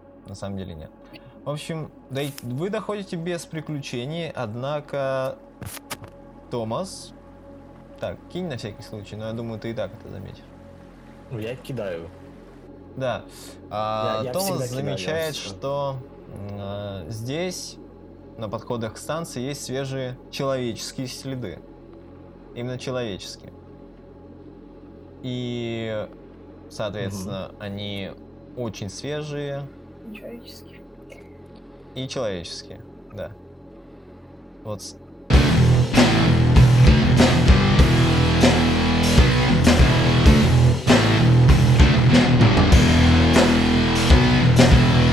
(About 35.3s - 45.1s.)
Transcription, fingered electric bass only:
\new Staff \with { instrumentName = "Fingered electric bass" } { \clef bass \time 4/4 \key e \minor \tempo 4 = 98 d,16 e,,8 r16 a,,8 e,,8 e,,8 d,16 e,,16 e,,16 e,,16 g,,8 | e,,2~ e,,16 b,,8 e,,8 e,,8. | d,16 e,,8 r16 a,,8 e,,8 e,,8 d,16 e,,16 e,,16 e,,16 g,,8 | e,,2~ e,,16 b,,8 e,,8 e,,8. | }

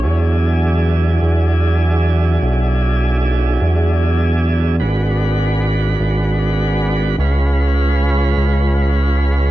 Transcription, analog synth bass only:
\new Staff \with { instrumentName = "Analog synth bass" } { \clef bass \time 12/8 \key e \mixolydian \tempo 4. = 50 e,4. e,4. b,,4. e,4. | gis,,4. gis,,4. cis,4. cis,4. | }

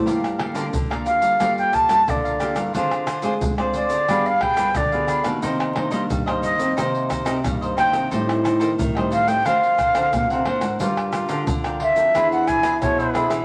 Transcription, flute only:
\new Staff \with { instrumentName = "Flute" } { \time 4/4 \key g \minor \tempo 4 = 89 r4. f''8. g''16 a''8 d''8. r16 | r4. d''8. f''16 g''8 d''8. r16 | r4. ees''8 r4. g''8 | r4. f''16 g''16 eis''4. r8 |
r4. e''8. fis''16 gis''8 cis''8. r16 | }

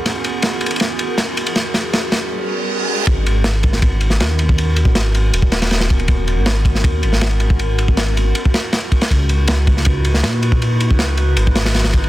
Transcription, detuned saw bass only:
\new Staff \with { instrumentName = "Detuned saw bass" } { \clef bass \time 4/4 \key gis \minor \tempo 4 = 159 r1 | r1 | gis,,2. dis,4~ | dis,8. gis,,4~ gis,,16 dis,,2~ |
dis,,8. gis,,4~ gis,,16 dis,8 gis,,4.~ | gis,,8. gis,,4~ gis,,16 r2 | cis,2. ais,4~ | ais,8. cis,4~ cis,16 gis,,2 | }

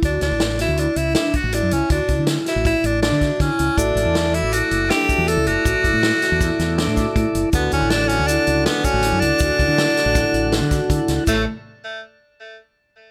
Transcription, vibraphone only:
\new Staff \with { instrumentName = "Vibraphone" } { \time 5/4 \key a \major \tempo 4 = 160 fis'8 e'4 fis'8 e'4 d'8 fis'8 e'8 e'8 | fis'8 e'4 fis'8 e'4 d'8 r8 e'8 e'8 | fis'8 e'4 fis'8 e'4 d'8 fis'8 e'8 e'8 | fis'8 e'4 r8 e'4 d'8 fis'8 e'8 e'8 |
fis'8 e'4 fis'8 e'4 d'8 fis'8 e'8 e'8 | fis'8 e'4 r8 e'4 d'8 fis'8 e'8 e'8 | a8 r1 r8 | }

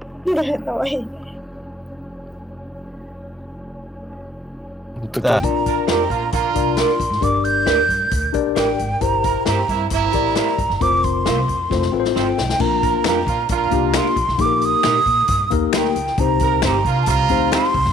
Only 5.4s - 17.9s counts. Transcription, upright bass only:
\new Staff \with { instrumentName = "Upright bass" } { \clef bass \time 4/4 \key bes \major \tempo 4 = 134 bes,,4 f,8 bes,8 bes,,8 c,8. r16 bes,,16 aes,,16 | g,,4 d,8 g,8 d,8 bes,,8 a,,8 aes,,8 | g,,4 g,8 g,8 g,,8 a,,8. r16 g,,16 ges,,16 | f,,4 c,8 f,8 f,,8 a,,8 g,,8 ces,8 |
bes,,4 f,8 bes,8 bes,,8 c,8. r16 bes,,16 ces,16 | bes,,4 bes,8 bes,8 g,8 ees,8 d,8 des,8 | c,4 g,,8 c8 c,8 d,8. r16 c,16 ges,,16 | }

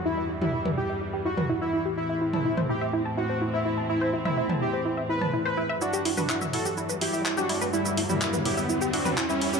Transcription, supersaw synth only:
\new Staff \with { instrumentName = "Supersaw synth" } { \time 4/4 \key e \minor \tempo 4 = 125 e'8 r16 e'8 r16 g'16 r8. fis'8 r16 e'8 r16 | e'8 r16 e'8 r16 g'16 r8. fis'8 r16 e'8 r16 | e'8 r16 e'8 r16 g'16 r8. b'8 r16 b'8 r16 | <d' fis'>8 r16 <d' fis'>8 r16 <fis' a'>16 r8. <e' g'>8 r16 <d' fis'>8 r16 |
<g e'>8 r16 <g e'>8 r16 <e' g'>16 r8. <d' fis'>8 r16 <g e'>8 r16 | }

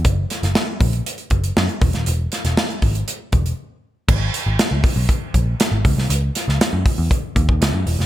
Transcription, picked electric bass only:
\new Staff \with { instrumentName = "Picked electric bass" } { \clef bass \time 4/4 \key gis \minor \tempo 4 = 119 fis,,8 r16 fis,,16 r8 ais,,8 r8 fis,,8 fis,16 r16 e,,16 dis,,16 | e,,8 r16 e,,16 r8 gis,,8 r8 e,,8 r4 | gis,,8 r16 gis,,16 r16 cis,16 r16 b,,16 r8 ais,,8 r16 gis,,16 cis,16 bis,,16 | cis,8 r16 cis,16 r16 fis,16 r16 e,16 r8 dis,8 cis,16 fis,16 e,,16 eis,,16 | }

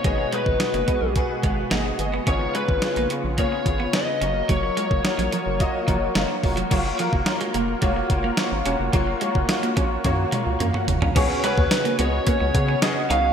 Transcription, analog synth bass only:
\new Staff \with { instrumentName = "Analog synth bass" } { \clef bass \time 4/4 \key ges \major \tempo 4 = 108 aes,,8 r16 aes,,16 r16 ges,,16 r16 ces,8 r16 aes,,8 aes,,8 g,,8 | aes,,8 r16 aes,,16 r16 bes,,16 r16 bes,,8 r16 aes,,8 r8 ges,,8 | ges,,8 r16 ges,,16 r16 bes,,16 r16 ges,,8 r16 ges,,8 ges,,16 r16 f,,8 | ges,,8 r16 ges,,16 r8 f,,8 f,,8 ges,,8 r16 aes,,16 fes,,16 f,,16 |
ges,,8 r16 ges,,16 r8 bes,,8 ges,8 r16 des,16 ges,16 r16 ges,,16 c,16 | des,16 r8 ees,16 r8 des,8 r16 des,16 des8 r8 c,8 | }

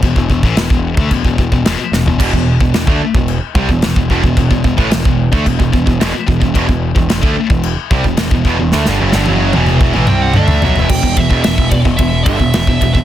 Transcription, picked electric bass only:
\new Staff \with { instrumentName = "Picked electric bass" } { \clef bass \time 4/4 \key e \minor \tempo 4 = 110 e,,16 e,,16 e,,16 a,,16 e,,16 e,,8 d,16 e,,16 e,,16 e,,16 e,,16 e,,16 r16 e,,16 e,,16 | e,,16 e,,8 e,,16 e,,16 d,16 r16 e,,8 r16 c,16 e,,16 e,,16 e,,16 e,,16 e,,16 | e,,16 r16 e,,16 a,,16 e,,16 e,,8 d,16 e,,16 e,,16 e,,16 e,,16 e,,16 r16 e,,16 e,,16 | e,,16 e,,8 e,,16 e,,16 d,16 r16 e,,8 r16 c,16 e,,16 e,,16 e,,16 e,,16 e,,16 |
d,16 g,,16 fis,,16 g,,16 fis,,8 e,,8. a,,16 c,8 d,8 b,,16 e,,16 | e,,16 e,,16 e,,16 e,,16 e,,16 e,,16 e,,16 e,,16 e,,8 g,,16 e,,16 e,,16 e,,16 e,,16 e,,16 | }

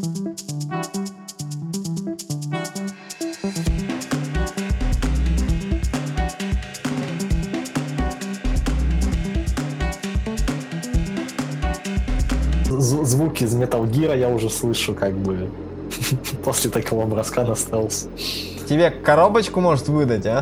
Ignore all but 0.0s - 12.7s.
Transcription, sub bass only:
\new Staff \with { instrumentName = "Sub bass" } { \clef bass \time 4/4 \key e \minor \tempo 4 = 132 r1 | r1 | e,,16 r4 r16 b,,16 r8. e,,8 b,,8. r16 | e,,16 r4 r16 b,,16 r2 r16 |
e,,16 r4 r16 b,,16 r8. e,,8 b,,8. r16 | e,,16 r4 r16 b,,16 r4 g,,16 r4 | e,,16 r4 r16 b,,16 r8. e,,8 b,,8. r16 | }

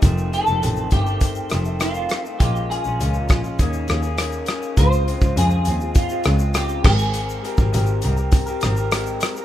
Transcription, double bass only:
\new Staff \with { instrumentName = "Double bass" } { \clef bass \time 4/4 \key aes \major \tempo 4 = 101 f,,8 r16 f,,16 a,,8 g,,8. r16 f,,4 r8 | bes,,8 r16 bes,,16 des,8 bes,,8 ees,8 ees,4 r8 | des,8 r16 des,16 f,8 ees,8. r16 des,4 aes,,8~ | aes,,8 r16 aes,,16 aes,,8 c,8. r16 aes,,4 r8 | }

